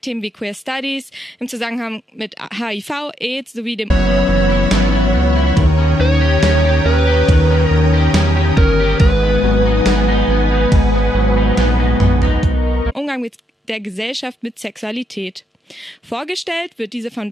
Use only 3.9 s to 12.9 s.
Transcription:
3.90 4.23 F#1 loud
3.90 5.66 F#2 medium
3.90 4.28 E3 medium
3.90 4.06 B3 medium
3.90 4.48 E4 medium
3.90 4.70 C#5 medium
3.90 8.96 C#5 medium
3.90 5.54 F#5 medium
3.90 5.54 B5 medium
3.90 5.54 E6 medium
4.07 4.70 B3 medium
4.28 4.66 F#1 loud
4.28 5.66 E3 medium
4.50 4.91 E4 medium
4.71 5.16 G#1 medium
4.71 5.12 B3 medium
4.71 snare loud
4.71 ride medium
4.71 tambourine medium
4.92 5.34 E4 medium
5.14 5.52 C#2 loud
5.14 5.66 B3 medium
5.36 5.66 E4 medium
5.57 5.95 D#2 loud
5.57 7.28 D#3 medium
5.57 8.97 G5 medium
5.57 8.97 A#5 medium
5.57 12.39 D#6 medium
5.57 kick loud
5.57 ride medium
5.78 6.41 C#4 medium
6.00 6.38 D#2 loud
6.00 6.89 C#5 loud
6.21 6.63 G4 medium
6.42 6.81 D#2 loud
6.42 6.84 C#4 medium
6.42 snare loud
6.42 ride medium
6.42 tambourine medium
6.64 7.06 G4 medium
6.85 7.23 D#2 loud
6.85 7.49 C#4 medium
6.85 7.68 B4 loud
7.07 7.92 G4 medium
7.28 7.66 D#2 loud
7.28 10.78 D#3 medium
7.28 kick loud
7.28 ride medium
7.50 8.14 C#4 medium
7.68 8.09 D#2 loud
7.68 8.11 A#4 loud
7.93 8.35 G4 medium
8.14 8.52 E2 medium
8.14 8.58 C#4 medium
8.14 snare loud
8.14 ride medium
8.14 tambourine medium
8.37 8.78 G4 medium
8.57 8.95 G1 medium
8.57 9.10 C#4 medium
8.57 9.00 A#4 loud
8.57 kick loud
8.80 9.09 G4 medium
9.00 9.38 G#1 loud
9.00 10.71 G#2 medium
9.00 11.96 B4 loud
9.00 12.40 B4 medium
9.00 12.40 F#5 medium
9.00 12.40 G#5 medium
9.00 kick loud
9.00 ride medium
9.23 9.87 B3 medium
9.43 9.81 G#1 medium
9.43 11.15 F#3 medium
9.66 10.08 D#4 medium
9.86 10.24 G#1 loud
9.86 10.29 B3 medium
9.86 snare loud
9.86 ride medium
9.86 tambourine medium
10.08 10.51 D#4 medium
10.28 10.66 G#1 loud
10.28 10.94 B3 medium
10.51 11.36 D#4 medium
10.72 11.10 G#1 loud
10.72 12.52 G#2 medium
10.72 kick loud
10.72 ride medium
10.94 11.58 B3 medium
11.14 11.52 G#1 loud
11.14 12.92 F#3 medium
11.37 11.79 D#4 medium
11.57 11.95 A#1 loud
11.57 12.01 B3 medium
11.57 snare medium
11.57 ride medium
11.80 12.22 D#4 medium
12.00 12.38 A#1 loud
12.00 12.86 B3 medium
12.00 mid tom loud
12.22 12.92 D#4 medium
12.22 floor tom medium
12.43 12.81 B1 medium
12.43 12.92 A#4 medium
12.43 12.92 D#5 medium
12.43 12.92 A#5 medium
12.43 12.92 C#6 medium
12.43 kick medium
12.43 closed hi-hat medium
12.85 12.92 B1 loud
12.85 12.92 A#3 medium

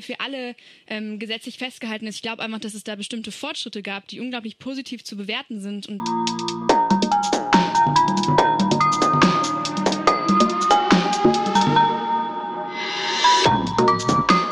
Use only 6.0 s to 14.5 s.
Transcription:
6.00 6.66 A#3 medium
6.00 6.65 F4 medium
6.00 6.44 A#5 medium
6.06 closed hi-hat soft
6.27 closed hi-hat medium
6.39 closed hi-hat soft
6.48 closed hi-hat medium
6.69 11.72 A#3 medium
6.69 11.72 D#4 medium
6.69 11.72 F5 medium
6.69 6.89 A#5 medium
6.69 kick loud
6.69 closed hi-hat medium
6.69 riser medium
6.90 7.12 A#5 medium
6.90 closed hi-hat medium
6.90 high conga loud
7.02 7.14 A#3 loud
7.02 7.14 F#4 medium
7.02 7.14 D#5 loud
7.02 closed hi-hat medium
7.11 7.55 G#5 medium
7.11 closed hi-hat soft
7.23 shaker medium
7.33 kick medium
7.33 closed hi-hat medium
7.33 shaker medium
7.54 7.73 A#5 medium
7.54 snare loud
7.54 closed hi-hat medium
7.75 7.97 A#5 medium
7.75 closed hi-hat medium
7.75 shaker medium
7.87 low conga medium
7.96 8.39 B5 medium
7.96 closed hi-hat medium
8.08 closed hi-hat soft
8.08 high conga medium
8.17 closed hi-hat soft
8.17 high conga medium
8.17 shaker soft
8.23 closed hi-hat medium
8.28 low conga medium
8.38 8.78 A#5 loud
8.38 kick loud
8.38 closed hi-hat medium
8.59 closed hi-hat medium
8.59 high conga medium
8.71 8.78 A#3 medium
8.71 8.78 F#4 medium
8.71 8.78 D#5 loud
8.71 closed hi-hat medium
8.71 low conga medium
8.80 9.61 D#6 loud
8.80 closed hi-hat soft
8.92 shaker medium
9.02 kick medium
9.02 closed hi-hat medium
9.02 shaker medium
9.13 low conga medium
9.23 snare loud
9.23 closed hi-hat medium
9.44 closed hi-hat medium
9.44 shaker medium
9.65 closed hi-hat medium
9.77 closed hi-hat soft
9.77 high conga medium
9.86 kick medium
9.86 closed hi-hat medium
9.86 high conga medium
9.86 shaker soft
9.92 closed hi-hat medium
10.07 10.73 D#6 loud
10.07 kick loud
10.07 closed hi-hat medium
10.28 closed hi-hat medium
10.28 high conga loud
10.40 10.52 A#3 medium
10.40 10.52 F#4 medium
10.40 10.52 D#5 loud
10.40 closed hi-hat medium
10.50 closed hi-hat soft
10.61 shaker medium
10.71 11.58 G#5 medium
10.71 kick medium
10.71 closed hi-hat medium
10.71 shaker medium
10.92 snare loud
10.92 closed hi-hat medium
11.13 closed hi-hat medium
11.13 shaker medium
11.24 11.36 A#3 loud
11.24 11.36 F#4 medium
11.24 11.36 D#5 loud
11.24 low conga medium
11.34 closed hi-hat medium
11.46 closed hi-hat soft
11.46 high conga medium
11.55 11.75 A#5 medium
11.55 closed hi-hat soft
11.55 high conga medium
11.55 shaker medium
11.61 closed hi-hat medium
11.67 low conga loud
11.76 12.16 A#5 medium
12.61 reverse cymbal medium
13.24 13.44 B5 medium
13.45 14.08 D#1 loud
13.45 13.89 A#5 loud
13.45 kick loud
13.45 closed hi-hat medium
13.67 closed hi-hat medium
13.78 13.90 A#3 loud
13.78 13.90 F#4 medium
13.78 13.90 D#5 loud
13.78 closed hi-hat medium
13.88 14.31 D6 loud
13.88 closed hi-hat soft
14.00 shaker medium
14.09 14.20 D#1 medium
14.09 kick medium
14.09 closed hi-hat medium
14.09 shaker medium
14.30 14.52 D#6 loud
14.30 snare loud
14.30 closed hi-hat medium

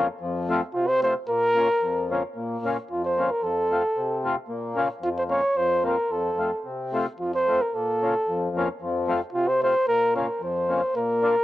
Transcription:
0.21 0.61 F2 medium
0.49 0.61 A3 medium
0.49 0.61 C4 medium
0.49 0.61 F4 medium
0.74 1.15 C3 medium
0.74 0.89 F4 medium
0.88 1.02 C5 loud
1.02 1.14 A3 soft
1.02 1.14 C4 soft
1.02 1.14 F4 medium
1.02 1.14 C5 medium
1.27 1.68 A#2 medium
1.27 2.08 A#4 loud
1.55 1.67 A#3 medium
1.55 1.68 C#4 medium
1.55 1.68 F4 medium
1.82 2.23 F2 medium
2.10 2.22 A#3 medium
2.10 2.23 C#4 medium
2.10 2.23 F4 medium
2.36 2.77 A#2 medium
2.65 2.77 A#3 medium
2.65 2.77 C#4 medium
2.65 2.77 F4 medium
2.90 3.30 F2 medium
2.90 3.04 F4 medium
3.05 3.32 C5 medium
3.17 3.29 A#3 medium
3.17 3.30 C#4 soft
3.17 3.30 F4 medium
3.31 3.45 A#4 medium
3.42 3.83 F2 medium
3.42 4.24 A4 medium
3.70 3.82 A3 medium
3.70 3.83 C4 medium
3.70 3.83 F4 medium
3.96 4.36 C3 medium
4.24 4.35 A3 medium
4.24 4.36 C4 medium
4.24 4.36 F4 medium
4.48 4.89 A#2 medium
4.75 4.87 A#3 medium
4.75 4.88 C#4 medium
4.75 4.88 F4 medium
5.01 5.42 F2 medium
5.01 5.09 F4 medium
5.18 5.24 C5 medium
5.29 5.41 A#3 medium
5.29 5.42 C#4 soft
5.29 5.42 F4 medium
5.29 5.59 C#5 medium
5.55 5.97 F2 medium
5.55 5.86 C5 medium
5.83 5.96 A#3 medium
5.83 5.96 C4 soft
5.83 5.96 F4 medium
5.83 6.13 A#4 medium
6.10 6.52 F2 medium
6.10 6.66 A4 medium
6.38 6.51 A3 soft
6.38 6.51 C4 soft
6.38 6.51 F4 soft
6.64 7.06 C3 soft
6.93 7.05 A3 medium
6.93 7.05 C4 medium
6.93 7.06 F4 medium
7.19 7.61 F2 medium
7.19 7.34 F4 medium
7.35 7.63 C5 medium
7.48 7.60 A3 soft
7.48 7.60 C4 soft
7.48 7.60 F4 medium
7.62 7.76 A#4 medium
7.74 8.15 A#2 medium
7.74 8.57 A4 medium
8.02 8.14 A#3 medium
8.02 8.14 C#4 medium
8.02 8.14 F4 medium
8.28 8.68 F2 medium
8.56 8.68 A#3 medium
8.56 8.68 C#4 medium
8.56 8.68 F4 medium
8.82 9.21 F2 medium
9.08 9.20 A3 medium
9.08 9.20 C4 medium
9.08 9.20 F4 medium
9.33 9.74 C3 medium
9.33 9.50 F4 medium
9.48 9.62 C5 medium
9.62 9.73 A3 medium
9.62 9.74 C4 soft
9.62 9.74 F4 medium
9.62 9.86 C5 loud
9.87 10.28 A#2 medium
9.87 10.14 A#4 loud
10.15 10.27 A#3 medium
10.15 10.27 C#4 medium
10.15 10.27 F4 medium
10.15 10.40 A#4 medium
10.41 10.82 F2 medium
10.41 10.93 C5 medium
10.68 10.81 A#3 medium
10.68 10.81 C#4 soft
10.68 10.81 F4 medium
10.95 11.36 A#2 medium
10.95 11.44 A#4 loud
11.22 11.34 A#3 medium
11.22 11.35 D4 medium
11.22 11.35 F4 medium

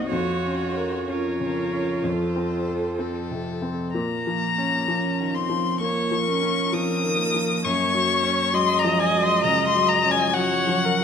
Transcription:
0.00 0.13 C2 soft
0.00 0.14 C3 soft
0.00 0.14 D#4 soft
0.00 0.11 F#4 medium
0.00 0.14 C5 soft
0.09 2.01 F2 soft
0.09 0.98 F4 soft
0.09 1.11 F#4 medium
0.09 1.07 C#5 soft
0.46 0.97 C#4 soft
0.77 1.28 A#4 soft
1.08 1.60 C#4 soft
1.08 3.46 F4 soft
1.08 2.06 A#4 soft
1.08 2.07 C#5 soft
1.40 1.92 C#3 soft
1.73 2.04 C#4 soft
2.04 3.89 F2 soft
2.04 3.73 A4 soft
2.04 3.01 C5 medium
2.36 2.86 C4 soft
2.68 3.18 A4 soft
2.99 3.49 C4 soft
2.99 3.93 A4 soft
3.31 3.81 C3 soft
3.62 3.94 C4 soft
3.93 5.78 A#2 soft
3.93 4.89 A#3 soft
3.93 5.36 A#5 medium
4.27 4.77 F3 soft
4.58 5.08 C#4 soft
4.88 5.38 F3 soft
4.88 5.37 C#4 soft
5.20 5.51 D#3 soft
5.35 5.82 C4 soft
5.35 5.80 C6 medium
5.49 6.00 F3 soft
5.80 6.29 A#3 medium
5.80 6.30 A#3 soft
5.80 6.25 C#5 medium
5.80 6.75 C#6 medium
6.11 6.61 F3 soft
6.27 6.76 C#4 medium
6.27 7.62 A#4 medium
6.43 6.92 C#4 soft
6.73 7.22 F3 soft
6.73 7.20 C4 soft
6.73 7.66 D#6 medium
7.04 7.35 D#3 soft
7.21 8.57 A#3 medium
7.34 7.65 F3 soft
7.65 9.41 F#2 medium
7.65 8.56 C#5 medium
7.65 8.55 C#6 medium
7.94 8.42 F#3 soft
8.23 8.72 C#4 medium
8.53 9.02 F#3 soft
8.53 10.38 G#3 medium
8.53 10.35 D#5 medium
8.53 8.80 C6 medium
8.78 9.01 A#5 medium
8.84 9.15 F3 soft
9.00 9.24 G#5 medium
9.14 9.63 F#3 soft
9.23 9.43 C6 medium
9.44 9.93 C#3 medium
9.44 9.67 A#5 medium
9.68 9.90 C6 medium
9.75 10.24 F#3 medium
9.89 10.13 A#5 loud
10.05 10.55 C#4 soft
10.11 10.35 G#5 medium
10.33 10.88 F#3 medium
10.33 11.04 F#3 medium
10.33 10.87 C#5 medium
10.33 11.04 F#5 medium
10.67 11.01 F3 soft
10.85 11.04 A#4 medium
11.01 11.04 F#3 medium

